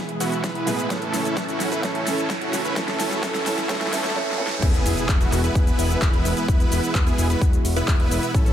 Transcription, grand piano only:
0.00 0.67 E3 medium
0.00 0.67 G#3 medium
0.00 0.67 B3 medium
0.00 0.68 G#4 loud
0.66 0.87 A2 loud
0.66 0.87 E3 medium
0.66 0.87 G#3 medium
0.66 0.88 B3 medium
0.66 0.88 G#4 loud
0.89 1.81 A2 medium
0.89 1.81 E3 medium
0.89 1.81 A3 medium
0.89 1.82 C#4 medium
0.89 1.82 A4 loud
1.82 2.74 A2 medium
1.82 2.74 E3 medium
1.82 2.74 A3 medium
1.82 2.75 C#4 medium
1.82 2.75 A4 loud
2.75 3.20 A2 medium
2.75 3.21 E3 medium
2.75 3.21 A3 medium
2.75 3.21 C#4 medium
2.75 3.22 A4 loud
3.22 3.67 A2 medium
3.22 3.67 E3 medium
3.22 3.68 A3 medium
3.22 3.68 C#4 medium
3.22 3.68 A4 loud
3.68 3.90 A2 loud
3.68 3.91 E3 medium
3.68 3.91 A3 loud
3.68 3.91 C#4 medium
3.68 3.91 A4 loud
3.91 4.13 A2 loud
3.91 4.14 E3 medium
3.91 4.14 A3 medium
3.91 4.14 C#4 medium
3.91 4.15 A4 loud
4.15 4.36 A2 medium
4.15 4.37 E3 medium
4.15 4.37 A3 medium
4.15 4.38 C#4 medium
4.15 4.38 A4 loud
4.38 4.60 A2 loud
4.38 4.60 E3 loud
4.38 4.61 A3 medium
4.38 4.61 C#4 loud
4.38 4.61 A4 loud

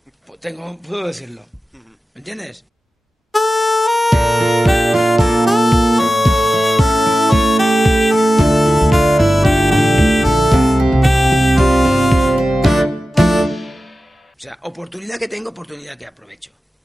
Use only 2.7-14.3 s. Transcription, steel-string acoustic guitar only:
4.13 5.99 A#2 medium
4.13 5.47 A4 soft
4.40 4.92 F4 medium
4.67 6.05 D4 medium
4.93 5.72 F4 medium
5.20 6.05 A#3 medium
5.47 6.27 A4 medium
5.73 6.05 F4 soft
6.00 6.25 A2 medium
6.27 8.39 A2 medium
6.27 7.59 A4 medium
6.53 7.06 E4 medium
6.79 8.44 C#4 medium
7.06 7.86 E4 medium
7.32 9.46 A3 medium
7.59 8.13 A4 medium
7.87 8.65 E4 soft
8.13 8.40 A4 medium
8.40 10.52 D3 medium
8.40 9.71 A4 medium
8.66 9.19 E4 medium
8.93 10.58 D4 medium
9.20 9.97 E4 medium
9.46 10.58 A3 medium
9.73 10.25 A4 medium
9.99 10.57 E4 soft
10.26 10.52 A4 medium
10.53 12.63 C3 medium
10.53 11.84 C5 medium
10.80 11.30 G4 medium
11.04 12.65 C4 medium
11.32 12.11 G4 medium
11.58 12.64 G3 medium
11.85 12.37 C5 medium
12.12 12.65 G4 soft
12.38 12.65 C5 medium
12.64 12.81 D3 medium
12.64 12.81 F3 medium
12.64 12.81 A3 medium
12.64 12.82 D4 medium
12.64 12.82 E4 medium
12.64 12.82 A4 medium
13.18 13.40 D3 medium
13.18 13.40 F3 medium
13.18 13.40 A3 medium
13.18 13.41 D4 medium
13.18 13.41 E4 medium
13.18 13.41 A4 medium

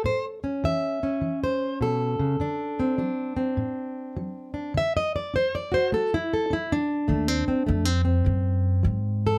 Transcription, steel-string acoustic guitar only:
0.04 0.59 A2 medium
0.04 0.25 C5 loud
0.44 1.02 C#4 soft
0.64 1.19 E3 medium
0.64 1.43 E5 loud
1.03 2.38 C#4 soft
1.21 1.77 E3 medium
1.44 1.82 C5 medium
1.81 2.19 B2 medium
1.81 3.00 A4 medium
2.19 2.39 C#3 medium
2.40 2.95 D3 medium
2.40 2.98 D4 medium
2.80 3.36 C4 soft
2.98 3.53 F#3 medium
2.98 4.53 D4 soft
3.37 4.77 C4 soft
3.57 4.12 A2 medium
4.17 4.71 F#3 medium
4.54 4.72 D4 soft
4.74 5.29 D3 medium
4.74 4.96 E5 loud
4.97 5.15 D#5 medium
5.16 5.35 D5 medium
5.34 5.88 D4 medium
5.34 5.54 C5 loud
5.55 5.74 D5 medium
5.72 6.12 F#4 medium
5.72 5.93 C5 loud
5.92 6.47 A3 medium
5.92 6.13 A4 loud
6.14 6.33 E4 loud
6.33 6.52 A4 medium
6.50 6.70 D4 medium
6.50 6.72 E4 medium
6.72 7.89 D4 loud
7.08 7.64 D#3 medium
7.08 7.28 A3 medium
7.28 7.47 C4 soft
7.48 7.66 C4 medium
7.67 7.85 A3 medium
7.85 8.04 C4 soft
8.05 9.38 C4 soft
8.25 8.80 A2 medium
8.83 9.38 F#3 medium
9.27 9.38 A4 loud

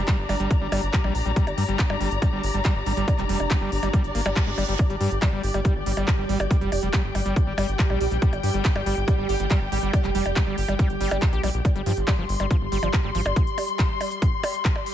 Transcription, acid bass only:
0.08 0.17 G3 loud
0.29 0.35 G3 medium
0.40 0.49 G3 loud
0.61 0.68 G3 medium
0.72 0.81 G3 loud
0.93 1.00 G3 medium
1.04 1.14 G3 loud
1.26 1.32 G3 medium
1.36 1.46 G3 loud
1.58 1.64 G3 medium
1.68 1.78 G3 loud
1.90 1.96 G3 medium
2.01 2.10 G3 loud
2.22 2.28 G3 medium
2.33 2.42 G3 loud
2.54 2.60 G3 medium
2.65 2.74 G3 loud
2.86 2.93 G3 medium
2.97 3.06 G3 loud
3.18 3.25 G3 medium
3.29 3.39 G3 loud
3.51 3.57 G3 medium
3.61 3.71 G3 loud
3.83 3.89 G3 medium
3.93 4.03 G3 loud
4.15 4.21 A#3 medium
4.26 4.29 G3 loud
4.36 4.46 G3 medium
4.47 4.51 G#3 medium
4.58 4.64 G3 medium
4.68 4.75 G3 medium
4.90 4.96 G3 medium
5.01 5.10 G3 loud
5.22 5.28 G3 medium
5.33 5.42 G3 loud
5.54 5.60 G3 medium
5.65 5.74 G3 loud
5.86 5.93 G3 medium
5.97 6.06 G3 loud
6.18 6.25 G3 medium
6.29 6.39 G3 loud
6.51 6.57 G3 medium
6.61 6.71 G3 loud
6.83 6.89 G3 medium
6.93 7.03 G3 loud
7.15 7.21 G3 medium
7.26 7.35 G3 loud
7.47 7.53 G3 medium
7.58 7.67 G3 loud
7.79 7.85 G3 medium
7.90 7.99 G3 loud
8.11 8.18 G3 medium
8.22 8.31 G3 loud
8.43 8.50 G3 medium
8.54 8.64 G3 loud
8.76 8.82 G3 medium
8.86 8.96 G3 loud
9.08 9.14 G3 medium
9.18 9.28 G3 loud
9.40 9.46 G3 medium
9.51 9.60 G3 loud
9.72 9.78 G3 medium
9.83 9.92 G3 loud
10.04 10.10 G3 medium
10.15 10.24 G3 loud
10.36 10.43 G3 medium
10.47 10.56 G3 loud
10.68 10.75 G3 medium
10.79 10.89 G3 loud
11.01 11.10 G3 loud
11.11 11.18 G3 medium
11.33 11.42 G4 medium
11.43 11.50 G3 medium
11.76 11.82 G3 medium
11.86 11.93 F3 medium
12.08 12.14 G3 medium
12.18 12.25 F3 medium
12.40 12.46 G3 medium
12.51 12.57 F3 medium
12.72 12.78 G3 medium
12.83 12.89 F3 medium
13.04 13.10 G3 medium
13.15 13.21 F3 medium

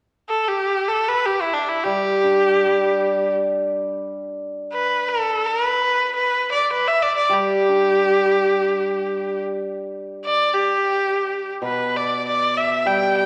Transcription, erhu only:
0.29 0.50 A4 medium
0.48 0.90 G4 medium
0.88 1.10 A4 medium
1.08 1.27 B4 medium
1.26 1.43 G4 medium
1.41 1.55 E4 medium
1.54 1.70 D4 medium
1.69 1.85 E4 medium
1.84 3.34 G4 medium
4.74 5.10 B4 medium
5.09 5.48 A4 medium
5.46 5.65 A#4 medium
5.65 6.13 B4 medium
6.15 6.50 B4 medium
6.52 6.70 D5 medium
6.73 6.89 B4 medium
6.88 7.04 E5 medium
7.02 7.16 D5 medium
7.17 7.35 D5 medium
7.34 9.41 G4 medium
10.26 10.56 D5 medium
10.55 11.52 G4 medium
11.65 11.98 B4 medium
11.96 12.26 D5 medium
12.27 12.59 D5 medium
12.57 12.88 E5 medium
12.87 13.16 G5 medium
13.17 13.25 G5 medium

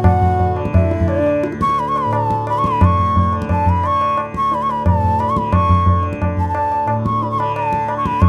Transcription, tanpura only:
0.00 1.52 D2 medium
0.00 2.05 A2 medium
0.00 0.49 D3 medium
0.49 1.01 D3 medium
1.01 2.55 D3 medium
1.53 4.32 D2 medium
2.05 2.81 A2 medium
2.55 3.30 D3 medium
2.81 4.84 A2 medium
3.30 3.83 D3 medium
3.83 5.33 D3 medium
4.32 6.34 D2 medium
4.84 6.85 A2 medium
5.33 5.85 D3 medium
5.85 7.34 D3 medium
6.34 8.29 D2 soft
6.85 8.29 A2 medium
7.34 7.84 D3 medium
7.84 8.29 D3 medium

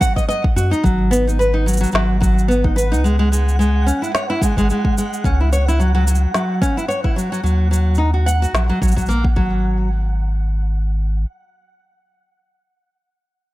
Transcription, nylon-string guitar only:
0.01 0.14 F#5 loud
0.16 0.23 D#5 medium
0.29 0.42 D#5 loud
0.56 0.70 F#4 medium
0.71 0.82 D#4 medium
0.83 1.10 F#3 medium
1.11 1.25 B3 loud
1.27 1.38 D#4 medium
1.39 1.53 B4 medium
1.54 1.65 D#4 medium
1.66 1.79 F#3 medium
1.81 1.92 F#3 medium
1.93 2.19 F#3 medium
2.20 2.47 F#3 medium
2.48 2.62 B3 medium
2.64 2.75 D#4 medium
2.76 2.91 B4 medium
2.92 3.02 D#4 medium
3.04 3.18 G#3 medium
3.19 3.30 G#3 medium
3.32 3.58 G#3 medium
3.59 3.85 G#3 medium
3.86 4.00 C#4 medium
4.02 4.13 E4 medium
4.15 4.29 C#5 medium
4.30 4.40 E4 loud
4.42 4.56 G#3 medium
4.58 4.68 G#3 medium
4.71 4.96 G#3 medium
4.98 5.23 G#3 medium
5.25 5.38 C#4 medium
5.41 5.51 E4 medium
5.53 5.67 C#5 medium
5.68 5.78 E4 medium
5.80 5.93 F#3 medium
5.95 6.05 F#3 medium
6.07 6.33 F#3 medium
6.34 6.60 F#3 medium
6.62 6.75 C#4 medium
6.77 6.88 E4 medium
6.88 7.03 C#5 medium
7.04 7.15 E4 medium
7.16 7.31 F#3 medium
7.32 7.42 F#3 medium
7.43 7.70 F#3 medium
7.71 7.97 F#3 medium
7.98 8.12 D#4 medium
8.14 8.25 F#4 medium
8.26 8.41 F#5 medium
8.42 8.53 F#4 medium
8.54 8.68 F#3 medium
8.69 8.80 F#3 medium
8.82 8.95 F#3 medium
8.96 9.08 F#3 medium
9.09 9.23 A#3 medium
9.36 9.87 F#3 medium

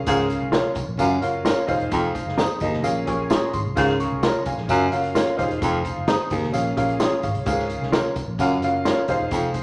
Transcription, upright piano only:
0.07 0.73 C#3 medium
0.07 0.57 C#4 medium
0.07 0.57 F4 medium
0.07 0.57 G#4 medium
0.07 0.57 A#4 medium
0.07 0.58 F5 loud
0.98 1.17 C#4 medium
0.98 1.18 F4 medium
0.98 1.18 F#4 medium
0.98 1.18 A#4 medium
0.98 1.18 F5 loud
1.21 1.59 C#4 medium
1.21 1.60 F4 medium
1.21 1.60 F#4 medium
1.21 1.60 A#4 medium
1.21 1.60 F5 medium
1.67 2.42 D#4 loud
1.67 2.42 F4 medium
1.67 2.42 G#4 medium
1.67 2.43 C5 medium
1.67 2.43 F5 loud
2.62 2.83 D#5 medium
2.83 3.49 A#2 medium
2.83 3.02 C#4 medium
2.83 3.02 F4 medium
2.83 3.03 G#4 medium
2.83 3.03 A#4 medium
2.83 3.03 F5 medium
3.06 3.44 C#4 medium
3.06 3.45 F4 medium
3.06 3.45 G#4 medium
3.06 3.45 A#4 medium
3.06 3.45 C#5 loud
3.06 3.29 G#5 medium
3.30 3.52 A#5 medium
3.53 3.75 C6 medium
3.75 4.42 C#3 medium
3.75 4.26 C#4 medium
3.75 4.26 F4 medium
3.75 4.27 G#4 medium
3.75 4.27 A#4 medium
3.75 4.00 F5 loud
4.00 4.22 A#5 medium
4.00 4.22 C#6 medium
4.24 4.46 A#5 medium
4.46 4.68 F5 medium
4.46 4.90 G#5 medium
4.68 4.87 C#4 medium
4.68 4.88 F4 medium
4.68 4.88 F#4 medium
4.68 4.88 A#4 medium
4.68 4.88 F5 medium
4.91 5.29 C#4 medium
4.91 5.29 F4 medium
4.91 5.29 F#4 medium
4.91 5.30 A#4 medium
4.91 5.30 F5 loud
5.37 6.12 D#4 medium
5.37 6.12 F4 medium
5.37 5.44 G4 medium
5.37 6.12 C5 medium
5.37 6.13 F5 loud
5.43 6.15 G#4 medium
6.52 7.19 A#2 medium
6.52 6.72 C#4 medium
6.52 6.72 F4 medium
6.52 6.72 G#4 medium
6.52 6.72 A#4 medium
6.52 6.73 F5 medium
6.76 7.14 C#4 medium
6.76 7.14 F4 medium
6.76 7.15 G#4 medium
6.76 7.15 A#4 medium
6.76 7.01 F5 medium
7.00 7.22 A#5 medium
7.23 7.68 C#5 medium
7.23 7.46 F5 medium
7.46 8.12 C#3 medium
7.46 7.96 C#4 medium
7.46 7.96 F4 medium
7.46 7.96 G#4 medium
7.46 7.97 A#4 medium
7.46 7.97 F5 medium
8.39 8.57 C#4 medium
8.39 8.58 F4 medium
8.39 8.58 F#4 medium
8.39 8.58 A#4 medium
8.39 8.58 F5 loud
8.62 8.99 C#4 medium
8.62 9.00 F4 medium
8.62 9.00 F#4 medium
8.62 9.00 A#4 medium
8.62 9.01 F5 loud
9.08 9.63 D#4 medium
9.08 9.63 F4 medium
9.08 9.63 G#4 medium
9.08 9.63 C5 medium
9.08 9.63 F5 loud

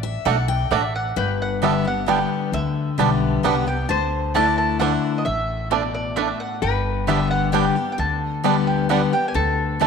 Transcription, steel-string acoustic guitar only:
0.03 0.25 E5 loud
0.25 0.48 F#5 loud
0.48 0.71 G5 loud
0.71 1.05 F#5 loud
1.16 2.03 G2 medium
1.62 1.85 D3 medium
1.62 1.85 G3 medium
1.62 1.85 B3 medium
1.62 1.83 G4 loud
1.85 2.07 B3 soft
1.85 2.06 G4 medium
2.06 2.50 D3 medium
2.06 2.51 G3 medium
2.06 2.51 B3 loud
2.06 2.52 G4 loud
2.53 2.97 D3 loud
2.98 3.42 D3 loud
2.98 3.42 G3 medium
2.98 3.42 B3 loud
2.98 3.43 G4 loud
3.43 3.66 D3 medium
3.43 3.67 G3 loud
3.43 3.67 B3 loud
3.43 3.65 G4 loud
3.67 3.90 B3 soft
3.67 3.88 G4 medium
3.89 4.33 D3 loud
4.35 4.78 D3 medium
4.35 4.78 A3 medium
4.35 4.79 D4 loud
4.35 4.79 E4 loud
4.79 5.23 D3 medium
4.79 5.24 A3 loud
4.79 5.24 D4 loud
4.79 5.24 E4 medium
5.26 6.12 A2 medium
5.71 6.14 B2 medium
6.17 6.60 A2 medium
6.62 7.49 G2 loud
7.07 7.51 D3 loud
7.07 7.51 G3 medium
7.07 7.52 B3 loud
7.07 7.52 G4 loud
7.52 7.75 D3 medium
7.52 7.76 G3 loud
7.52 7.76 B3 medium
7.52 7.75 G4 loud
7.76 7.99 B3 soft
7.76 7.98 G4 medium
7.98 8.42 D3 medium
8.44 8.87 D3 medium
8.44 8.88 G3 medium
8.44 8.88 B3 loud
8.44 8.88 G4 loud
8.89 9.12 D3 loud
8.89 9.12 G3 medium
8.89 9.13 B3 loud
8.89 9.11 G4 loud
9.13 9.35 B3 medium
9.13 9.34 G4 medium
9.34 9.78 D3 medium
9.80 9.87 D3 medium
9.80 9.87 A3 loud
9.80 9.87 D4 loud
9.80 9.87 E4 loud

